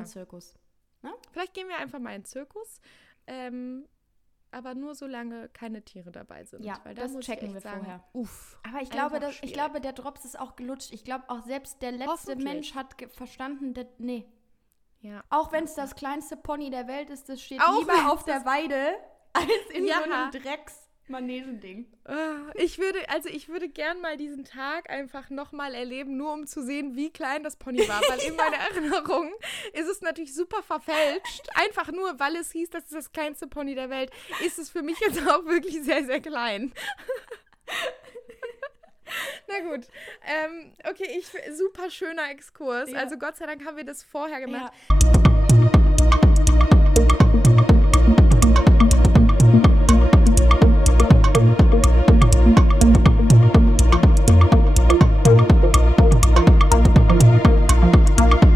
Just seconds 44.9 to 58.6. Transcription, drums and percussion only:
45.01 closed hi-hat
45.14 kick, closed hi-hat
45.25 kick, mid tom, low woodblock
45.49 closed hi-hat, mid tom
45.74 kick, low woodblock
45.98 closed hi-hat
46.12 cowbell, low woodblock
46.23 kick
46.36 closed hi-hat
46.47 closed hi-hat
46.61 low woodblock
46.72 kick, low woodblock
46.96 closed hi-hat
47.10 closed hi-hat, low woodblock
47.20 kick, mid tom, cowbell
47.45 closed hi-hat, mid tom
47.58 low woodblock
47.69 kick
47.93 closed hi-hat, low woodblock
48.18 kick
48.31 closed hi-hat, mid tom
48.42 closed hi-hat, low woodblock
48.56 cowbell
48.67 kick
48.80 low woodblock
48.91 closed hi-hat
49.05 kick, closed hi-hat
49.15 kick, mid tom
49.29 low woodblock
49.40 closed hi-hat, mid tom
49.64 kick, low woodblock
49.89 closed hi-hat, cowbell
50.13 kick, low woodblock
50.27 closed hi-hat
50.37 closed hi-hat
50.51 low woodblock
50.62 kick
50.86 closed hi-hat
51.00 closed hi-hat, low woodblock
51.10 kick, mid tom
51.24 cowbell
51.35 closed hi-hat, mid tom, low woodblock
51.59 kick
51.84 closed hi-hat, low woodblock
52.08 kick
52.22 closed hi-hat, mid tom, low woodblock
52.33 closed hi-hat
52.57 kick, cowbell
52.70 low woodblock
52.81 closed hi-hat
52.95 kick, closed hi-hat
53.06 kick, mid tom, low woodblock
53.30 closed hi-hat, mid tom
53.54 kick, low woodblock
53.79 closed hi-hat
53.92 cowbell, low woodblock
54.03 kick
54.17 closed hi-hat
54.28 closed hi-hat
54.41 low woodblock
54.52 kick, low woodblock
54.76 closed hi-hat
54.90 closed hi-hat, low woodblock
55.01 kick, mid tom, cowbell
55.25 closed hi-hat, mid tom
55.39 low woodblock
55.50 kick
55.74 closed hi-hat, low woodblock
55.98 kick
56.12 closed hi-hat, mid tom
56.23 closed hi-hat, low woodblock
56.36 cowbell
56.47 kick
56.61 low woodblock
56.72 closed hi-hat
56.85 kick, closed hi-hat
56.96 kick, mid tom
57.10 low woodblock
57.20 closed hi-hat, mid tom
57.45 kick, low woodblock
57.69 closed hi-hat, cowbell
57.94 kick, low woodblock
58.07 closed hi-hat
58.18 closed hi-hat
58.31 low woodblock
58.42 kick

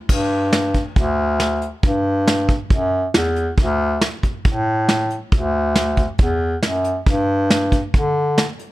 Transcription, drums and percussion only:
0.09 kick, crash
0.53 snare, closed hi-hat
0.74 kick, closed hi-hat
0.96 kick, closed hi-hat
1.40 snare, closed hi-hat
1.62 closed hi-hat
1.83 kick, closed hi-hat
2.27 snare, closed hi-hat
2.49 kick, closed hi-hat
2.70 kick, closed hi-hat
3.14 snare, closed hi-hat
3.36 closed hi-hat
3.57 kick, closed hi-hat
4.01 snare, closed hi-hat
4.23 kick, closed hi-hat
4.45 kick, closed hi-hat
4.89 snare, closed hi-hat
5.10 closed hi-hat
5.32 kick, closed hi-hat
5.75 snare, closed hi-hat
5.97 kick, closed hi-hat
6.18 kick, closed hi-hat
6.63 snare, closed hi-hat
6.84 closed hi-hat
7.06 kick, closed hi-hat
7.50 snare, closed hi-hat
7.72 kick, closed hi-hat
7.94 kick, closed hi-hat
8.38 snare, closed hi-hat
8.59 closed hi-hat

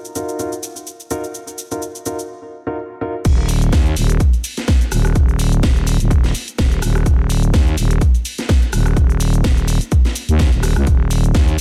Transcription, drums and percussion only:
0.05 shaker
0.16 shaker
0.29 shaker
0.39 shaker
0.52 shaker
0.63 shaker
0.76 shaker
0.87 shaker
1.00 shaker
1.11 shaker
1.24 shaker
1.35 shaker
1.48 shaker
1.58 shaker
1.71 shaker
1.82 shaker
1.95 shaker
2.06 shaker
2.19 shaker
3.25 kick, closed hi-hat, crash, shaker
3.49 open hi-hat, shaker
3.62 closed hi-hat, shaker
3.73 kick, snare, closed hi-hat, shaker
3.86 closed hi-hat, shaker
3.97 open hi-hat, shaker
4.10 closed hi-hat, shaker
4.20 kick, closed hi-hat, shaker
4.33 closed hi-hat, shaker
4.44 open hi-hat, shaker
4.57 snare, closed hi-hat, shaker
4.68 kick, snare, closed hi-hat, shaker
4.81 closed hi-hat, shaker
4.92 cross-stick, open hi-hat, shaker
5.05 cross-stick, shaker
5.16 kick, closed hi-hat, shaker
5.29 shaker
5.39 open hi-hat, shaker
5.52 closed hi-hat, shaker
5.63 kick, snare, closed hi-hat, shaker
5.76 closed hi-hat, shaker
5.87 open hi-hat, shaker
6.00 closed hi-hat, shaker
6.11 kick, closed hi-hat, shaker
6.24 snare, closed hi-hat, shaker
6.35 open hi-hat, shaker
6.48 closed hi-hat, shaker
6.58 kick, snare, closed hi-hat, shaker
6.72 closed hi-hat, shaker
6.82 cross-stick, open hi-hat, shaker
6.95 cross-stick, shaker
7.06 kick, closed hi-hat, shaker
7.30 open hi-hat, shaker
7.43 closed hi-hat, shaker
7.54 kick, snare, closed hi-hat, shaker
7.67 closed hi-hat, shaker
7.78 open hi-hat, shaker
7.91 closed hi-hat, shaker
8.01 kick, closed hi-hat, shaker
8.15 closed hi-hat, shaker
8.25 open hi-hat, shaker
8.38 snare, closed hi-hat, shaker
8.49 kick, snare, closed hi-hat, shaker
8.62 closed hi-hat, shaker
8.73 cross-stick, open hi-hat, shaker
8.86 cross-stick, shaker
8.97 kick, closed hi-hat, shaker
9.10 shaker
9.20 open hi-hat, shaker
9.34 closed hi-hat, shaker
9.44 kick, snare, closed hi-hat, shaker
9.57 closed hi-hat, shaker
9.68 open hi-hat, shaker
9.81 closed hi-hat, shaker
9.92 kick, closed hi-hat, shaker
10.05 snare, closed hi-hat, shaker
10.16 open hi-hat, shaker
10.29 closed hi-hat, shaker
10.39 kick, snare, closed hi-hat, shaker
10.53 closed hi-hat, shaker
10.63 cross-stick, open hi-hat, shaker
10.76 cross-stick, shaker
10.87 kick, closed hi-hat, shaker
11.11 open hi-hat, shaker
11.24 closed hi-hat, shaker
11.35 kick, snare, closed hi-hat, shaker
11.48 closed hi-hat, shaker

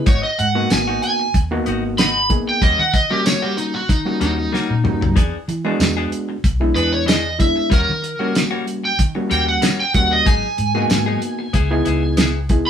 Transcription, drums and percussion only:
0.06 kick, closed hi-hat
0.39 closed hi-hat
0.70 snare, closed hi-hat, tambourine
1.03 closed hi-hat
1.34 kick, closed hi-hat
1.66 closed hi-hat
1.98 snare, closed hi-hat, tambourine
2.30 kick, closed hi-hat
2.62 kick, closed hi-hat
2.94 kick, closed hi-hat
3.26 snare, closed hi-hat, tambourine
3.58 closed hi-hat
3.89 kick, closed hi-hat
4.21 closed hi-hat
4.54 snare
4.85 mid tom
5.02 floor tom
5.17 kick, closed hi-hat
5.49 closed hi-hat
5.80 snare, closed hi-hat, tambourine
6.12 closed hi-hat
6.44 kick, closed hi-hat
6.76 closed hi-hat
7.08 snare, closed hi-hat, tambourine
7.40 kick, closed hi-hat
7.72 kick, closed hi-hat
8.04 closed hi-hat
8.35 snare, closed hi-hat, tambourine
8.67 closed hi-hat
8.99 kick, closed hi-hat
9.31 closed hi-hat
9.62 snare, closed hi-hat, tambourine
9.94 kick, closed hi-hat
10.26 kick, closed hi-hat
10.58 closed hi-hat
10.90 snare, closed hi-hat, tambourine
11.22 closed hi-hat
11.54 kick, closed hi-hat
11.86 closed hi-hat
12.17 snare, closed hi-hat, tambourine
12.49 kick, closed hi-hat

